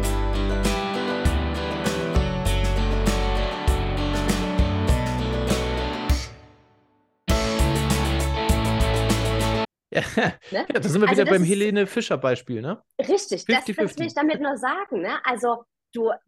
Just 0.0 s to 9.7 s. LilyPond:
<<
  \new Staff \with { instrumentName = "Tonewheel organ" } { \time 4/4 \key a \mixolydian \tempo 4 = 99 r1 | r1 | r1 | <a' cis'' e'' cis'''>1 | }
  \new Staff \with { instrumentName = "Grand piano" } { \time 4/4 \key a \mixolydian <g' b' e''>4 <g' b' e''>4 <g' b' d''>4 <g' b' cis''>8 <fis' a' d''>8~ | <fis' a' d''>4 <fis' a' d''>4 <fis' a' d''>4 <fis' a' d''>4 | <a' b' d''>4 <a' b' cis''>4 r2 | <e' a' cis'' e''>4 <e' a' cis'' e''>4 <e' a' cis'' e''>4 <e' a' cis'' e''>4 | }
  \new Staff \with { instrumentName = "Steel-string acoustic guitar" } { \time 4/4 \key a \mixolydian <g d' e' b'>8 <g d' e' b'>16 <d' e' b'>16 <g d' e' b'>8 <g d' e' b'>16 <d' e' b'>8. <g d' e' b'>16 <d' e' b'>16 <g d' e' b'>16 <d' e' b'>16 <fis a d' a'>8 | <fis a d' a'>8 <fis a d' a'>16 <a d' a'>16 <fis a d' a'>8 <fis a d' a'>16 <a d' a'>8. <fis a d' a'>16 <a d' a'>16 <fis a d' a'>16 <a d' a'>16 <fis a d' a'>8 | <b, fis a d' a'>8 <fis a d' a'>16 <a d' a'>16 <b, fis a d' a'>8 <fis a d' a'>16 <a d' a'>16 r2 | <a, e a cis' e' a'>8. <a cis' e' a'>16 <a, e a cis' e' a'>16 <a cis' e' a'>16 <a cis' e' a'>8. <a cis' e' a'>8 <a cis' e' a'>16 <a, e a cis' e' a'>16 <a cis' e' a'>16 <a cis' e' a'>16 <a cis' e' a'>16 | }
  \new Staff \with { instrumentName = "Overdriven electric guitar" } { \time 4/4 \key a \mixolydian g,8 g8 g'8 b8 e8 b8 e8 fis8 | fis8 a8 fis'8 d'8 fis8 d'8 fis8 a8 | b,8 a8 fis'8 d'8 r2 | <a, a cis' e' a'>8 <a cis' e' a'>8. <cis' e' a'>8 <cis' e' a'>16 <a, a cis' e' a'>16 <cis' e' a'>16 <a cis' e' a'>8 <a, a cis' e' a'>16 <cis' e' a'>16 <a cis' e' a'>16 <cis' e' a'>16 | }
  \new Staff \with { instrumentName = "Upright bass" } { \clef bass \time 4/4 \key a \mixolydian g,,4. r8 d,4. fis,,8 | fis,,2 fis,,4. fis,8 | b,,2 r2 | a,,16 r16 cis,4. a,,8 a,,4. | }
  \new DrumStaff \with { instrumentName = "Drums" } \drummode { \time 4/4 hh4 <hh sn>4 <hh bd>4 <hh sn>8 bd8 | hh16 sn8. <hh sn>4 <hh bd>8. sn16 <hh sn>8 bd8 | <hh bd>16 sn8. <hh sn>4 <cymc bd>4 r4 | <cymc bd>8 <hh bd>16 hh16 <hh sn>16 hh16 hh8 <hh bd>16 hh16 <hh bd>16 hh16 <hh sn>16 hh16 <hh sn>8 | }
>>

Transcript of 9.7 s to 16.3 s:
Ja, ne? ja da sind wir also wieder beim Helene Fischer Beispiel, ne? Richtig, 50, das, das will ich damit nur sagen. Ne? Also du,